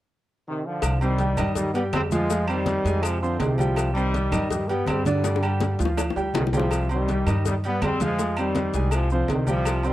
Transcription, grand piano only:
1.02 C4 C5 C6
1.20 G3 G4 G5
1.38 D#3 D#4 D#5
1.75 G3 G4 G5
2.12 F3 F4 F5
2.30 F3 F4 F5
2.49 C4 C5 C6
2.86 G#3 G#4 G#5
3.23 C4 C5 C6
3.59 G3 G4 G5
3.96 C4 C5 C6
4.14 G3 G4 G5
4.32 D#3 D#4 D#5
4.69 G3 G4 G5
5.06 D3 D4 D5
5.24 D3 D4 D5
5.43 G3 G4 G5
5.80 F3 F4 F5
6.16 G3 G4 G5
6.53 G3 G4 G5
6.91 C4 C5 C6
7.10 G3 G4 G5
7.28 D#3 D#4 D#5
7.65 G3 G4 G5
8.01 F3 F4 F5
8.19 F3 F4 F5
8.38 C4 C5 C6
8.75 G#3 G#4 G#5
9.12 C4 C5 C6
9.47 G3 G4 G5
9.84 C4 C5 C6

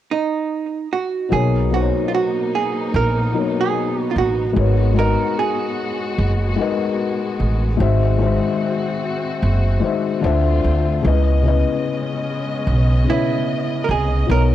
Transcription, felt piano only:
1.29 B2 F#3 D#4
1.33 A#4 C#5
1.70 B2 F#3 D#4
1.74 A#4 C5
1.82 C#5
3.32 B2 F#3 D#4
3.36 A#4 C#5
4.53 G#3 D#4 F#4 A#4
4.58 B4 C#5
4.94 G#3 D#4 F#4 A#4
4.98 B3 D#5
6.56 G#3 D#4 F#4 A#4
6.61 B4 D#5
7.77 D#3 G#3 F#4
7.81 C5 E5
8.18 D#3 G#3 F#4
8.22 C5 E5
9.80 D#3 G#3 F#4
9.84 C5 E5
10.21 D3 D4 F4 C5
10.26 E5
11.02 C#3 C#4 E4
11.06 B4 D#5
11.43 C#3 C#4 E4
11.47 B4 D#5
13.04 C#3 C#4 E4
13.09 B4 C#5
14.27 B2 B3 D#4
14.31 A#4 C#5

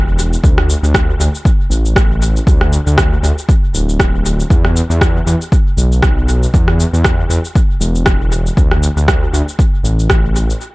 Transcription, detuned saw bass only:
Already playing: E1
0.44 D2
0.83 D2
1.19 D2
1.70 A1
2.47 D2
2.86 D2
3.23 D2
3.74 D1
4.50 E2
4.90 E2
5.26 E2
5.77 B1
6.54 E2
6.93 E2
7.30 E2
7.80 E1
8.57 D2
8.96 D2
9.33 D2
9.84 A1

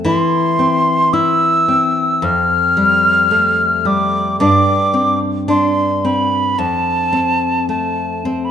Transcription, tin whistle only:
0.08 C6
1.13 E6
2.24 F6
3.87 D6
4.40 D6
5.50 C6
6.06 B5
6.59 A5
7.69 A5
8.45 B5

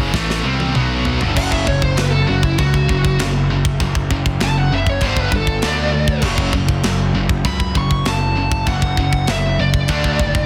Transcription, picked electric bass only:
Already playing: F#1
0.14 A1
0.45 C2
0.76 B1
1.23 G1
1.37 F#1
1.67 F#1
1.97 F#1
2.29 F#1
2.58 C#2
2.89 F#1
3.20 F#1
3.80 F#1
4.11 F#1
4.41 F#1
4.71 F#1
5.02 G1
5.32 G1
5.64 D2
6.22 F#1
6.53 F#1
6.84 F#1
7.14 F#1
7.45 C#2
7.76 F#1
8.06 F#1
8.67 F#1
8.98 F#1
9.28 F#1
9.59 F#1
9.89 D2
10.20 F#1

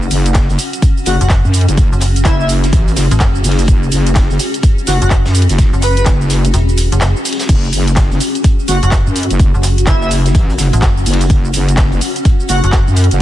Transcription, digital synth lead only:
1.06 F#4
1.21 F#4
2.25 E4
2.40 E4
4.87 F#4
5.02 F#4
5.82 B4
5.97 B4
8.68 F#4
8.83 F#4
9.87 E4
10.02 E4
12.49 F#4
12.64 F#4

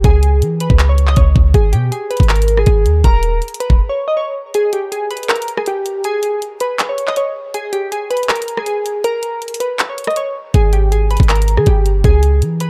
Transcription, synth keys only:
0.05 G#4
0.61 B4
0.89 C#5
1.08 D#5
1.17 C#5
1.54 G#4
1.73 G4
1.92 G#4
2.10 B4
2.29 A#4
2.59 G#4
2.66 G#4
3.04 A#4
3.60 B4
3.89 C#5
4.08 D#5
4.17 C#5
4.55 G#4
4.73 G4
4.92 G#4
5.11 B4
5.29 A#4
5.57 G#4
5.67 G4
6.05 G#4
6.61 B4
6.89 C#5
7.08 D#5
7.17 C#5
7.54 G#4
7.73 G4
7.92 G#4
8.10 B4
8.29 A#4
8.59 G#4
8.67 G#4
9.04 A#4
9.60 B4
9.89 C#5
10.08 D#5
10.17 C#5
10.55 G#4
10.73 G4
10.92 G#4
11.11 B4
11.29 A#4
11.57 G#4
11.67 G4
12.05 G#4
12.61 B4

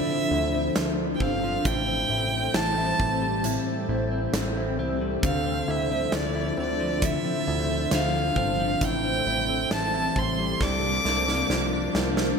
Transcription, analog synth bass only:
0.31 D2
0.76 D2
1.21 G1
1.65 A1
2.10 A1
2.54 A1
2.99 A1
3.89 A1
4.33 A1
4.78 C2
5.23 D2
5.68 D2
6.12 D2
6.58 D2
7.48 D2
7.92 D2
8.36 G1
8.82 A1
9.26 A1
9.71 A1
10.16 A1
10.61 C2
11.05 C2
11.50 C2
11.95 C2

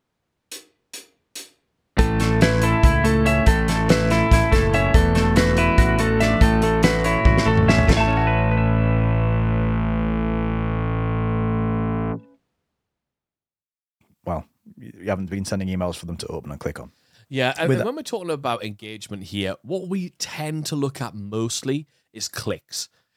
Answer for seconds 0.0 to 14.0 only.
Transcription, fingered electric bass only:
1.99 A1
2.83 C#2
3.47 A1
4.31 A1
4.52 F#1
4.94 E1
5.78 A1
6.41 A1
7.25 A1
7.46 A1
7.88 A1

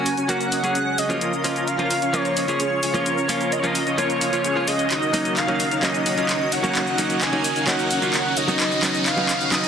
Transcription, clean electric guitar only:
0.28 F#3 A#3 C#4 F#4
0.63 F#3 A#3 C#4 G#4
1.09 F3 A#3 C#4 F4
1.44 F3 A#3 C#4 F4
1.78 F3 A#3 C#4 F4
2.13 F3 A#3 C#4 F4
2.48 F3 A#3 C#4 G#4
2.94 F3 A#3 C#4 F4
3.28 F3 A#3 C#4 F4
3.63 F3 A#3 C#4 F4
3.98 F3 A#3 C#4 F4
4.32 F3 A#3 C#4 F4
4.55 F3 A#3 C#4 F4
5.13 F#3 A#3 C#4 D#4
5.47 F#3 A#3 C#4 D#4
5.82 F#3 A#3 C#4 D#4
6.17 F#3 A#3 C#4 F4
6.63 F#3 A#3 C#4 D#4
6.98 F#3 A#3 C#4 D#4
7.32 F#3 A#3 C#4 D#4
7.67 F#3 A#3 C#4 D#4
8.01 F#3 A#3 C#4 F4
8.48 F#3 B3 C#4 D#4
8.82 F#3 B3 C#4 D#4
9.17 F#3 B3 C#4 D#4
9.51 F#3 B3 C#4 D#4

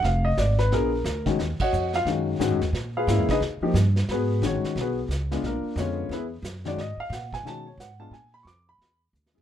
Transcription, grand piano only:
0.05 F5
0.25 D#5
0.39 D5
0.59 B4
0.72 B3 D4 F4 G#4 A#4
1.26 D#3 G#3 C#4 F#4
1.61 F#4 C#5 D#5 F#5
1.95 F4 F5
2.07 D#3 G#3 C#4 F#4
2.40 D#3 G#3 C#4 F#4
2.97 F4 G#4 B4 F5
3.09 G#3 A#3 C#4 E4
3.31 D#4 G#4 B4 D#5
3.62 F3 A#3 D#4 G4
4.11 B3 F#4 G#4 B4
4.43 D#3 G#3 C#4 F#4 C#5
4.81 B3 F#4 G#4 B4
5.31 G#3 B3 D4 F4
5.46 A#3 D4 F4 A#4
5.79 D3 G#3 B3 C#4 F4 C#5
6.13 B3 E4 G#4 B4
6.65 D#3 G#3 C#4 F#4 D5
6.81 D#5
7.00 F5
7.13 F#5
7.34 G#5
7.45 D#3 G#3 C#4 F#4 A5
7.67 C#5
7.80 F#5
7.99 G#3 B3 D4 F4 A5
8.13 G#5
8.34 B5
8.43 C#6
8.47 D6
8.69 B5
9.34 F#3 B3 E4 G#4

